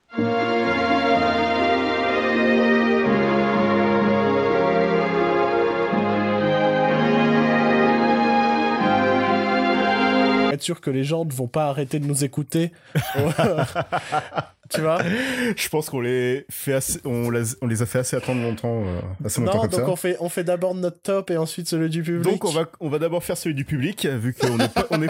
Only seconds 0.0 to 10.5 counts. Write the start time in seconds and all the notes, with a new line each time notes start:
0.15 A#1 A#3 F4 A#4 C#5 F5
0.41 F4
0.64 F2 C#4
0.89 D#4
1.13 F2 C4 D#4 F4 D#5
1.38 D#4
1.62 F4 G4
1.85 D#4
2.09 A#3 F4 A#4 C5 D#5
2.34 F4
2.58 G4 A#4
2.82 F4
3.05 C#2 G#3 F4 G#4 A#4 C#5 F5
3.30 F4
3.55 G#2 A#4
3.77 C#4
4.01 G#2 G#3 G#4 A#4 F5
4.25 C#4
4.50 F3 F4 G4
4.73 C#4
4.97 F4 G#4 A#4
5.21 F4
5.44 A#4
5.69 F4
5.92 G#2 G#3 F4 G#4 C5
6.16 D#4
6.39 D#3 D#4 G5
6.64 C4
6.86 D#3 A#3 F4 G#4 C#5 D#5
7.12 C4
7.35 D#4 G4 C5
7.60 C4
7.83 D#4 F4 A#4 G#5
8.09 D#4
8.31 D#4 A#4
8.57 D#4
8.79 G#2 C4 F4 G4 C5 G5
9.04 G4
9.25 G#3 F5
9.50 C4
9.73 G#3 G#4 A#4 C5 G5
9.98 C4
10.20 G4 G#4 A#4
10.45 C4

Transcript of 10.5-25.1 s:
être sûr que les gens ne vont pas arrêter de nous écouter? Tu vois Je pense qu'on les fait assez... on, les... on les a fait assez attendre longtemps, euh, assez longtemps Non, comme donc ça. on fait, on fait d'abord notre top et ensuite celui du public. Donc on va, on va d'abord faire celui du public, vu qu'on n'est on est